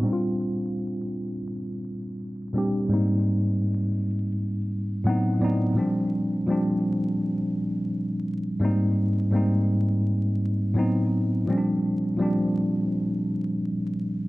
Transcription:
X:1
M:4/4
L:1/8
Q:"Swing 16ths" 1/4=84
K:Bbmix
V:1 name="Tine electric piano"
[B,,G,CDEF]4 z3 [B,,G,CDG] | [A,,G,B,CE]4 z2 [=A,,^F,_C=CE^f] [A,,F,_C=CEd] | [B,,F,G,CD]2 [B,,F,G,CD]4 z2 | [A,,G,B,CE]2 [A,,G,B,CE]4 [=A,,^F,_C=CE]2 |
[B,,F,G,C_D=D]2 [B,,F,G,CD]4 z2 |]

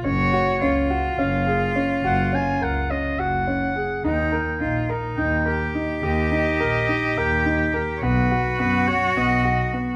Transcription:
X:1
M:7/8
L:1/16
Q:1/4=105
K:Ebm
V:1 name="Oboe"
d6 z2 f4 z2 | g2 a2 g2 e2 g6 | =g6 z2 g4 z2 | e8 =g4- g/2 z d/2 |
c4 c2 d2 e4 z2 |]
V:2 name="Cello"
G4 F8- F2- | F12 z2 | E4 F2 E4 =G4- | =G12- G2 |
G12- G2 |]
V:3 name="Grand piano"
D2 G2 D2 G2 D2 A2 D2 | G2 D2 B2 D2 G2 D2 A2 | E2 B2 E2 B2 E2 B2 E2 | =G2 E2 B2 E2 B2 E2 B2 |
C2 G2 C2 G2 C2 G2 C2 |]
V:4 name="Double bass" clef=bass
G,,,4 D,,4 G,,,6 | G,,,4 D,,4 G,,,6 | E,,4 B,,,4 E,,6 | E,,4 B,,,4 E,,6 |
C,,4 G,,4 C,,6 |]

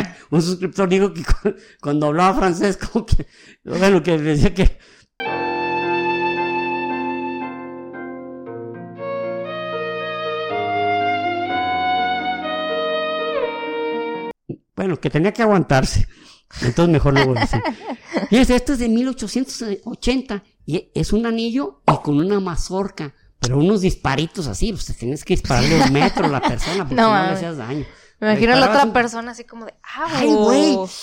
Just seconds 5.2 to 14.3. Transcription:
X:1
M:3/4
L:1/16
Q:1/4=60
K:Bbm
V:1 name="Violin"
=a8 z4 | z2 d2 e4 f4 | g4 e4 B4 |]
V:2 name="Harp"
[F,,,F,,C]2 [CFc]2 [CFc]2 [CFc]2 [CFc]2 [CFc]2 | B,, F, B, F d B d B A,, A, C F | G,, G, B, E e B e B e E B, G, |]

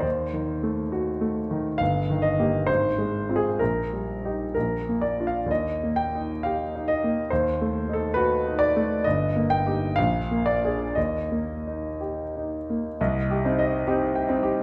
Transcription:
X:1
M:2/4
L:1/16
Q:1/4=67
K:Eb
V:1 name="Grand piano"
c4 z4 | f2 e2 c3 A | B4 B2 d f | e2 g2 f2 e2 |
c3 =A _c2 d2 | e2 g2 f2 d2 | e4 z4 | (3e2 G2 e2 (3G2 g2 G2 |]
V:2 name="Grand piano"
(3E,,2 E,2 =A,2 (3_G2 A,2 E,2 | (3G,,,2 E,2 [B,G]2 (3A,,,2 A,2 [CF]2 | (3B,,,2 G,2 [EG]2 (3B,,,2 B,2 [DF]2 | (3E,,2 B,2 E2 (3G2 E2 B,2 |
(3E,,2 =A,2 E2 (3_G2 E2 A,2 | (3G,,,2 B,2 [EG]2 (3B,,,2 B,2 [DA]2 | (3E,,2 B,2 E2 (3G2 E2 B,2 | C,,2 [CE]2 [CE]2 [CE]2 |]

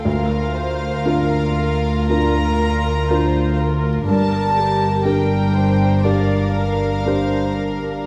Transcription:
X:1
M:4/4
L:1/8
Q:1/4=60
K:Bblyd
V:1 name="Violin section"
f4 b3 z | a2 g2 f4 |]
V:2 name="Viola section"
B c B B B2 c B | B G B c d B c B |]
V:3 name="Violin section"
[FB]8 | [DB]8 |]
V:4 name="Felt piano"
D,,2 [DFB]2 [DFB]2 [DFB]2 | G,,2 [DGB]2 [DGB]2 [DGB]2 |]
V:5 name="Cello section" clef=bass
D,,8 | G,,8 |]
V:6 name="Double bass section" clef=bass
D,,8 | G,,,8 |]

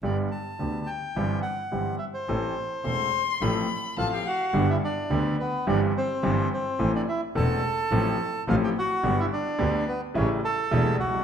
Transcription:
X:1
M:4/4
L:1/16
Q:1/4=107
K:G
V:1 name="Violin"
z16 | z4 c'4 b4 a =f3 | z16 | z16 |
z16 |]
V:2 name="Bandoneon"
d2 a4 g4 f4 e c- | c6- c z4 z [=F=f] [Gg] [^F^f]2- | [Ff] [Ee] [Dd]4 [B,B]2 [Dd]2 [Cc]4 [Cc]2- | [Cc] [Dd] [Ee]2 [Aa]8 [=F=f] [Gg] [^F^f]2- |
[Ff] [Ee] [Dd]4 [B,B]2 [^C^c]2 [Aa]4 [Ff]2 |]
V:3 name="Grand piano" clef=bass
[G,,,G,,D,G,B,G]2 z2 [D,,D,G,B,G]2 z2 [G,,,G,,E,G,CG]2 z2 [G,,,G,,E,G,CG]2 z2 | [A,,,A,,E,A,CA]2 z2 [E,,,E,,E,A,CA]2 z2 [A,,,A,,=F,A,CA]2 z2 [A,,,A,,F,A,CA]2 z2 | [G,,,G,,D,G,B,G]2 z2 [D,,D,G,B,G]2 z2 [G,,,G,,E,G,CG]2 z2 [G,,,G,,E,G,CG]2 z2 | [A,,,A,,E,A,CA]2 z2 [E,,,E,,E,A,CA]2 z2 [A,,,A,,=F,A,CA]2 z2 [A,,,A,,F,A,CA]2 z2 |
[G,,,G,,D,G,B,G]2 z2 [D,,D,G,B,G]2 z2 [A,,,A,,^C,G,A,E]2 z2 [E,,,E,,C,G,A,E]2 z/2 B,,,/2 =C,,/2 ^C,,/2 |]
V:4 name="Double bass" clef=bass
G,,,2 z2 D,,2 z2 G,,,2 z2 G,,,2 z2 | A,,,2 z2 E,,,2 z2 A,,,2 z2 A,,,2 z2 | G,,,2 z2 D,,2 z2 G,,,2 z2 G,,,2 z2 | A,,,2 z2 E,,,2 z2 A,,,2 z2 A,,,2 z2 |
G,,,2 z2 D,,2 z2 A,,,2 z2 E,,,2 C,,2 |]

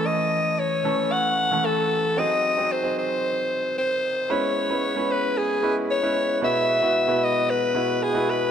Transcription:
X:1
M:4/4
L:1/16
Q:1/4=113
K:C#m
V:1 name="Alto saxophone"
d4 c4 f4 A4 | d4 ^B2 B6 B4 | c6 B2 G4 c4 | e6 d2 B4 G2 B2 |]
V:2 name="Grand piano"
[E,A,CA]6 [E,A,CA]4- [E,A,CA] [E,A,CA]4- [E,A,CA] | [F,^B,DG]3 [F,B,DG]2 [F,B,DG]8 z3 | [G,B,CEB]3 [G,B,CEB]2 [G,B,CEB]4- [G,B,CEB] [G,B,CEB]3 [G,B,CEB]3 | [B,,G,B,EFB]3 [B,,G,B,EFB]2 [B,,G,B,EFB]4- [B,,G,B,EFB] [B,,G,B,EFB]3 [B,,G,B,EFB]3 |]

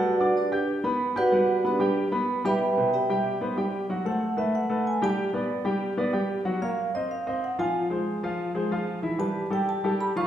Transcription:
X:1
M:4/4
L:1/8
Q:1/4=187
K:G
V:1 name="Vibraphone"
[FBdf]2 [DGBd]2 z3 [FBdf]- | [FBdf]2 [DGBd]2 z3 [Begb]- | [K:C] [Begb]2 [Gdeg]2 z4 | z ^f2 e f2 _a =a |
z8 | z f2 _e f2 ^f _a | z8 | z a2 g a2 b _d' |]
V:2 name="Grand piano"
[G,Af] [Ddd']2 [Ggg']2 [B,Bb]2 [Ggg'] | [G,Bf]2 [B,Bb] [G,Gg]2 [B,Bb]2 [G,Gg] | [K:C] z [B,,Bc]2 [G,Gg]2 [B,Bc] [G,Gg]2 | [^F,^F^f] [A,Ac]2 [A,AB]2 [A,AB]2 [G,Gg]- |
[G,Gg] [B,Bd]2 [G,Gg]2 [B,Bd] [G,Gg]2 | [_G,_G_g] [_B,_B_d]2 [Cc_e]2 [Cce]2 [F,Ff]- | [F,Ff] [_A,_Ac]2 [F,Ff]2 [A,Ac] [F,Ff]2 | [E,Ee] [G,GB]2 [G,GA]2 [G,GA]2 [F,Ff] |]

